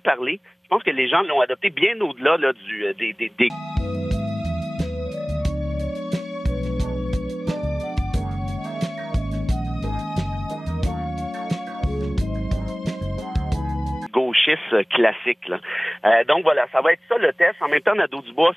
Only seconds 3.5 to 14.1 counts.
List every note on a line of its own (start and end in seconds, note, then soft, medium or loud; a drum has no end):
3.50 3.62 D#3 medium
3.50 3.60 F#3 medium
3.50 3.61 G#3 medium
3.50 3.62 B3 medium
3.50 5.41 E5 medium
3.50 3.75 G#5 medium
3.50 5.42 D#6 medium
3.76 4.05 F#2 medium
3.76 3.91 F#3 medium
3.76 3.92 G#3 medium
3.76 3.92 B3 medium
3.76 3.93 D#4 medium
3.76 kick medium
3.76 open hi-hat soft
3.80 4.13 B4 medium
3.92 5.08 D#3 medium
3.92 5.06 F#3 medium
3.92 5.07 G#3 medium
3.92 5.07 B3 medium
3.92 closed hi-hat medium
4.11 4.38 G#2 medium
4.11 4.75 E5 loud
4.11 kick medium
4.11 closed hi-hat medium
4.27 closed hi-hat soft
4.44 4.58 E2 medium
4.44 closed hi-hat medium
4.62 closed hi-hat soft
4.78 5.06 D#2 medium
4.78 5.07 B4 medium
4.78 snare medium
4.78 closed hi-hat medium
5.06 5.12 C#5 medium
5.12 5.71 D5 medium
5.12 closed hi-hat medium
5.28 5.42 D2 medium
5.28 closed hi-hat medium
5.45 5.86 C#2 medium
5.45 6.30 F3 medium
5.45 6.30 G#3 medium
5.45 6.31 B3 medium
5.45 6.31 D4 medium
5.45 7.43 C#5 medium
5.45 7.43 C#6 medium
5.45 kick loud
5.45 closed hi-hat loud
5.72 5.79 D5 medium
5.79 6.38 C#5 medium
5.79 closed hi-hat medium
5.95 closed hi-hat soft
6.12 snare loud
6.12 closed hi-hat medium
6.40 6.46 C#5 medium
6.44 7.26 B1 medium
6.44 6.59 F3 medium
6.44 6.59 G#3 medium
6.44 6.60 B3 medium
6.44 6.61 D4 medium
6.44 kick medium
6.44 closed hi-hat medium
6.48 7.51 B4 medium
6.61 7.75 F3 medium
6.61 7.75 G#3 medium
6.61 7.76 B3 medium
6.61 7.77 D4 medium
6.61 snare soft
6.61 closed hi-hat soft
6.79 6.94 B2 medium
6.79 6.94 G#3 medium
6.79 6.94 D4 medium
6.79 kick medium
6.79 closed hi-hat medium
7.13 kick medium
7.13 closed hi-hat medium
7.29 closed hi-hat medium
7.47 7.95 B2 medium
7.47 7.95 G#3 medium
7.47 7.95 D4 medium
7.47 8.13 D5 medium
7.47 7.83 D5 medium
7.47 8.13 D6 medium
7.47 muted fingered electric bass stroke soft
7.47 snare medium
7.47 closed hi-hat medium
7.63 7.77 C#2 medium
7.63 closed hi-hat soft
7.80 8.61 F#5 medium
7.80 closed hi-hat medium
7.97 8.11 G1 medium
7.97 kick medium
7.97 closed hi-hat soft
8.13 8.55 F#1 medium
8.13 8.98 D#3 medium
8.13 8.33 F#3 medium
8.13 8.98 G#3 medium
8.13 8.34 A#3 medium
8.13 8.99 A#3 medium
8.13 9.00 C#4 medium
8.13 8.34 D#4 medium
8.13 8.34 G#4 medium
8.13 9.46 C#5 medium
8.13 9.46 C#6 medium
8.13 kick loud
8.13 closed hi-hat loud
8.31 closed hi-hat soft
8.48 muted clean electric guitar stroke soft
8.48 closed hi-hat medium
8.58 8.65 D#5 medium
8.64 8.80 F#3 soft
8.64 8.80 A#3 soft
8.64 8.80 D#4 medium
8.64 8.80 G#4 medium
8.64 9.12 E5 medium
8.64 closed hi-hat soft
8.81 snare medium
8.81 closed hi-hat medium
8.97 9.14 F#3 soft
8.97 9.14 A#3 medium
8.97 9.15 D#4 medium
8.97 9.16 A#4 medium
8.97 closed hi-hat soft
9.14 9.42 G#1 medium
9.14 9.29 D#3 medium
9.14 9.29 G#3 medium
9.14 9.30 A#3 medium
9.14 9.30 C#4 medium
9.14 9.51 D#5 medium
9.14 muted clean electric guitar stroke soft
9.14 kick medium
9.14 closed hi-hat medium
9.31 10.44 D#3 medium
9.31 10.44 G#3 medium
9.31 10.45 A#3 medium
9.31 10.45 C#4 medium
9.31 muted clean electric guitar stroke soft
9.31 snare soft
9.31 closed hi-hat medium
9.48 9.76 A#1 medium
9.48 10.80 D#5 medium
9.48 9.65 F#5 medium
9.48 10.80 D#6 medium
9.48 kick medium
9.48 closed hi-hat medium
9.65 muted clean electric guitar stroke soft
9.65 closed hi-hat soft
9.82 9.96 G#1 medium
9.82 10.02 F#3 medium
9.82 10.00 A#3 medium
9.82 10.00 D#4 medium
9.82 9.99 G#4 medium
9.82 10.52 G#5 medium
9.82 closed hi-hat medium
9.99 muted clean electric guitar stroke soft
9.99 closed hi-hat medium
10.16 10.43 F#1 medium
10.16 muted clean electric guitar stroke soft
10.16 snare medium
10.16 closed hi-hat medium
10.33 muted clean electric guitar stroke soft
10.50 10.65 F#3 soft
10.50 10.65 A#3 soft
10.50 10.65 D#4 soft
10.50 10.66 G#4 soft
10.50 10.66 D#5 medium
10.50 closed hi-hat medium
10.66 10.83 E2 medium
10.66 10.82 F#3 soft
10.66 10.82 A#3 soft
10.66 10.82 D#4 soft
10.66 10.82 A#4 medium
10.66 closed hi-hat soft
10.82 11.24 D#2 medium
10.82 11.67 F#3 medium
10.82 11.03 F#3 medium
10.82 11.68 A3 medium
10.82 11.03 C#4 medium
10.82 11.68 C#4 medium
10.82 11.03 D#4 medium
10.82 11.69 F4 medium
10.82 11.03 A4 medium
10.82 12.15 C#5 medium
10.82 12.15 C#6 medium
10.82 kick medium
10.82 closed hi-hat loud
10.86 11.88 F5 medium
11.17 muted clean electric guitar stroke soft
11.17 closed hi-hat medium
11.34 11.49 F#3 soft
11.34 11.49 C#4 soft
11.34 11.49 D#4 soft
11.34 11.49 A4 soft
11.34 closed hi-hat soft
11.50 muted clean electric guitar stroke soft
11.50 snare medium
11.50 closed hi-hat medium
11.66 11.83 F#3 medium
11.66 11.84 C#4 medium
11.66 11.84 D#4 medium
11.66 11.85 B4 medium
11.66 closed hi-hat soft
11.83 12.11 C#2 medium
11.83 11.97 F#3 medium
11.83 11.98 A3 medium
11.83 11.99 C#4 medium
11.83 11.99 F4 medium
11.83 12.01 G#4 medium
11.83 muted clean electric guitar stroke soft
11.83 kick loud
11.83 open hi-hat soft
11.99 12.16 F#3 medium
11.99 12.17 A3 medium
11.99 12.18 C#4 medium
11.99 12.19 F4 medium
11.99 muted clean electric guitar stroke soft
11.99 snare soft
11.99 closed hi-hat medium
12.16 12.45 G#1 medium
12.16 13.30 F#3 medium
12.16 13.30 G#3 medium
12.16 13.31 C4 medium
12.16 13.48 C5 medium
12.16 13.48 C6 medium
12.16 kick medium
12.16 closed hi-hat medium
12.20 13.31 D#4 medium
12.20 13.16 D#5 medium
12.34 muted clean electric guitar stroke soft
12.34 closed hi-hat soft
12.51 12.65 G#1 medium
12.51 12.71 F#3 medium
12.51 12.68 C4 medium
12.51 12.68 D#4 medium
12.51 12.67 G#4 medium
12.51 kick medium
12.51 closed hi-hat medium
12.68 muted clean electric guitar stroke soft
12.68 closed hi-hat medium
12.85 muted fingered electric bass stroke soft
12.85 muted clean electric guitar stroke soft
12.85 snare medium
12.85 closed hi-hat medium
13.01 13.15 F#1 medium
13.01 muted clean electric guitar stroke soft
13.01 closed hi-hat soft
13.17 13.33 F#3 soft
13.17 13.33 C4 soft
13.17 13.33 D#4 medium
13.17 13.33 G#4 medium
13.17 closed hi-hat medium
13.22 13.51 F#5 medium
13.34 13.49 D2 medium
13.34 13.50 F#3 soft
13.34 13.50 C4 soft
13.34 13.50 D#4 medium
13.34 13.50 G#4 medium
13.34 kick loud
13.34 closed hi-hat soft
13.50 13.92 C#2 medium
13.50 14.06 E3 medium
13.50 13.71 E3 medium
13.50 14.06 G#3 medium
13.50 13.71 B3 medium
13.50 14.06 B3 medium
13.50 13.71 D#4 medium
13.50 14.06 D#4 medium
13.50 13.72 G#4 medium
13.50 14.06 B4 medium
13.50 14.06 B5 medium
13.50 kick loud
13.50 closed hi-hat loud
13.54 14.06 G#5 medium
13.69 closed hi-hat soft
13.85 muted clean electric guitar stroke soft
13.85 closed hi-hat medium
14.02 14.06 B3 soft
14.02 14.06 D#4 medium
14.02 14.06 G#4 medium
14.02 closed hi-hat soft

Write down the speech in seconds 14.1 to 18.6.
gauchistes classiques. Là. Euh, donc voilà, ça va être ça le test. En même temps, Nadeau Dubois,